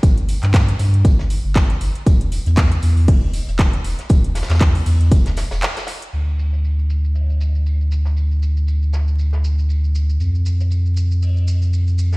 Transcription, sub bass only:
X:1
M:4/4
L:1/16
Q:"Swing 16ths" 1/4=118
K:Dm
V:1 name="Sub bass" clef=bass
G,,,2 z G,,2 z G,,2 G,,,2 z G,,,2 z G,,, z | E,,,2 z E,,2 z E,,2 E,,,2 z E,,,2 z E,,, z | E,,,2 z E,,2 z E,,2 E,,,2 z E,,, z4 | D,,16- |
D,,16 | F,,16 |]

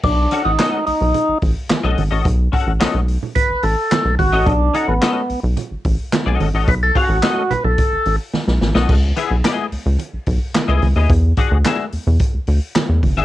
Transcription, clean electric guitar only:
X:1
M:4/4
L:1/16
Q:1/4=109
K:Bmix
V:1 name="Clean electric guitar"
z2 [CFAf] z [CFAd] z8 [CFAd] z [CFAd] | z2 [CFAf] z [CFAd] z8 z2 [CFAd] | z2 [CFAf] z [CFAd] z8 [CFAd] z [CFAd] | z2 [CFAf] z [CFAd] z8 z2 [CFAd] |
z2 [B,EGe] z [B,EGd] z8 [B,EGd] z [B,EGd] | z2 [=DFGf] z [DFGe] z8 z2 [DFGe] |]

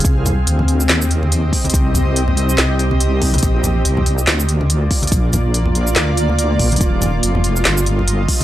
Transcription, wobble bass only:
X:1
M:4/4
L:1/8
Q:"Swing 16ths" 1/4=142
K:Cm
V:1 name="Wobble bass" clef=bass
C,,2 D,,2 E,,3 z | C,,4 C,,4 | B,,,2 C,,2 D,,3 z | B,,,4 D,,3 B,,, |
E,,,2 F,,,2 G,,,3 z |]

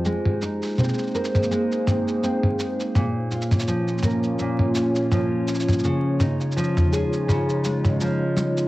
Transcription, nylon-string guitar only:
X:1
M:4/4
L:1/8
Q:"Swing 16ths" 1/4=83
K:Ab
V:1 name="Nylon-string guitar" clef=bass
A, E C B A, C C2 | B,, F F, B B,, D F,2 | D, E F, A D, A, F,2 |]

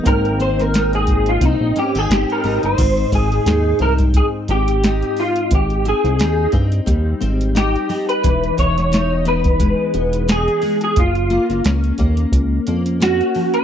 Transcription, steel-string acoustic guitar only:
X:1
M:4/4
L:1/16
Q:"Swing 16ths" 1/4=88
K:Ab
V:1 name="Steel-string acoustic guitar"
A,,2 C2 E4 C2 D E C2 E2 | A,,2 C2 E2 C4 C2 E4- | E2 C2 E2 C2 G,2 C2 E2 G,2 | =E,2 =B,2 ^D2 B,2 ^G,2 B,2 D2 G,2 |
z2 B,2 D2 B,4 B,2 D2 F,2 |]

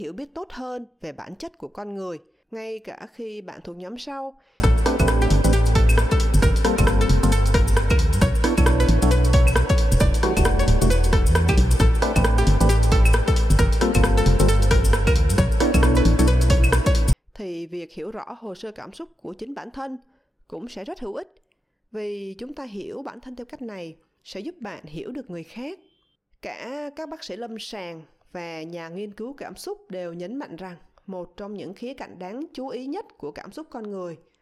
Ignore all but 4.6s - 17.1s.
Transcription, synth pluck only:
X:1
M:4/4
L:1/16
Q:"Swing 16ths" 1/4=134
K:Bphr
V:1 name="Synth pluck"
A z4 G2 z G z A2 z A2 z | _B z4 A2 z A z B2 z B2 z | ^c z4 B2 z B z c2 z c2 z | d z4 ^c2 z B z A2 z G2 z |
A z4 G2 z G z A2 z A2 z | _B z4 A2 z A z B2 z B2 z | ^c z4 B2 z B z c2 z c2 z |]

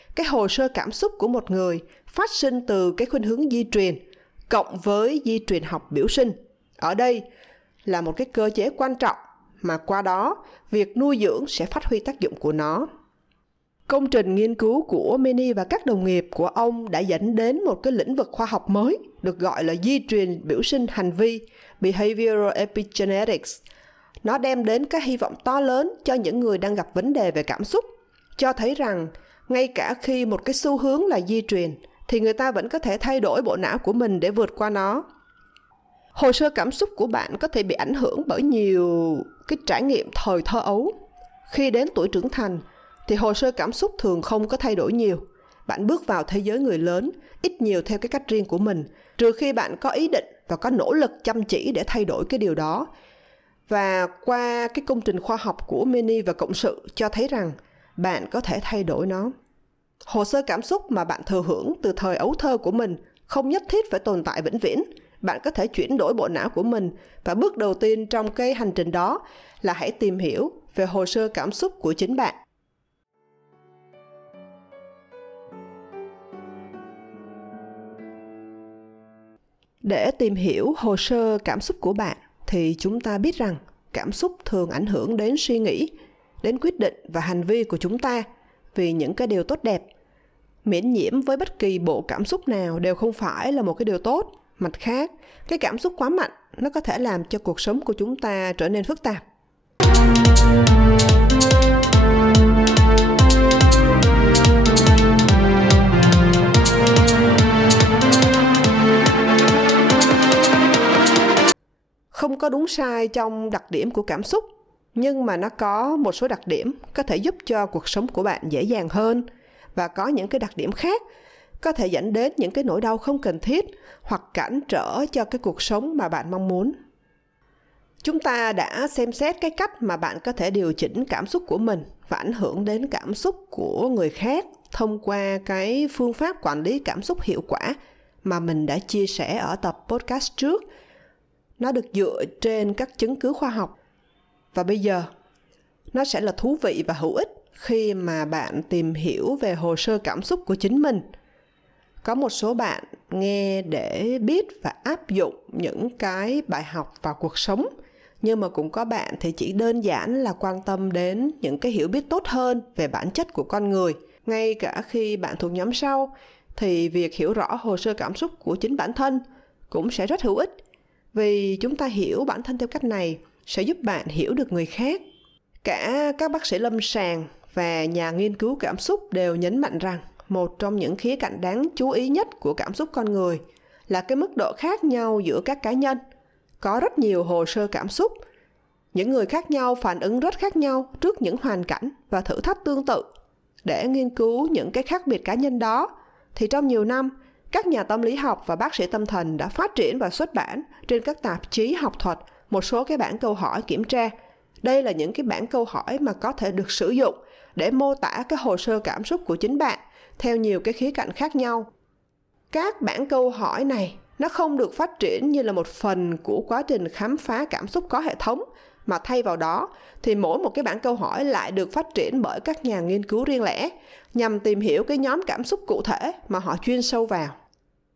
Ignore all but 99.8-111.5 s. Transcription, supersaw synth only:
X:1
M:4/4
L:1/8
Q:"Swing 16ths" 1/4=143
K:Gm
V:1 name="Supersaw synth"
[B,B]4 [A,A]3 [Cc]- | [Cc]2 [A,A]3 [A,A]3 | [Cc]4 [B,B]3 [A,A]- | [A,A]2 [G,G]3 [F,F]3 |
[B,B]4 [A,A]3 [Cc]- | [Cc]2 [A,A]3 [A,A]3 | [Cc]4 [B,B]3 [Dd] |]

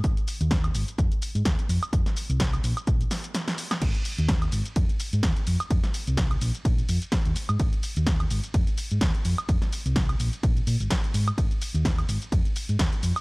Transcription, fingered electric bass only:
X:1
M:4/4
L:1/16
Q:"Swing 16ths" 1/4=127
K:Ab
V:1 name="Fingered electric bass" clef=bass
A,,, z2 E,,2 z A,,, z F,, z2 A,, E,, z F,, z | F,, z2 C,,2 z B,,, z B,,, z6 z | A,,, z2 E,,2 z A,,, z F,, z2 A,, E,, z F,, z | F,, z2 C,,2 z B,,, z B,,, z F,, z2 E,, z A,, |
A,,, z2 E,,2 z A,,, z F,, z2 A,, E,, z F,, z | F,, z2 C,,2 z B,,, z B,,, z B,, A,,, z2 A,, z | A,,, z2 E,,2 z A,,, z F,, z2 A,, E,, z F,, z |]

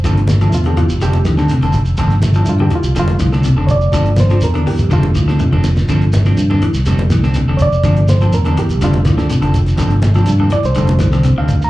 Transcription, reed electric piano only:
X:1
M:4/4
L:1/16
Q:1/4=123
K:Flyd
V:1 name="Reed electric piano"
c2 z2 [EF] G F2 G2 z6 | z4 [EF] G F2 F2 z4 [^cd]2- | [^cd]2 =c2 _B2 G2 F8- | F4 z8 z2 [^cd]2- |
[^cd]2 =c2 _B2 G2 [DF]8- | [DF]4 z2 d c6 f2 _b |]
V:2 name="Reed electric piano" clef=bass
[C,A,F]8 [D,G,A,]6 z2 | [C,F,A,]2 z6 [D,G,A,]8 | [C,F,A,]2 z6 [D,G,A,]8 | [C,F,A,]8 [D,G,A,]6 z2 |
[C,F,A,]6 z2 [D,G,A,]2 z6 | [C,F,A,]6 z2 [D,G,A,]2 z6 |]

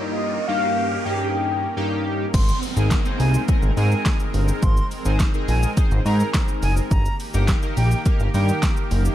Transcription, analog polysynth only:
X:1
M:4/4
L:1/16
Q:1/4=105
K:Ab
V:1 name="Analog polysynth"
[G,,B,EG]2 z [G,,B,EG]3 z [G,,B,EG]4 z [G,,B,EG]3 z | z3 [CEAB]2 [CEAc]3 [CEAB]2 [CEAB]6- | [CEAB] z2 [CEAc]2 [CEAB]3 [CEAc]2 [CEAB]6 | z3 [B,EGB]2 [B,EGB]3 [B,EGB]2 [B,EGB]6 |]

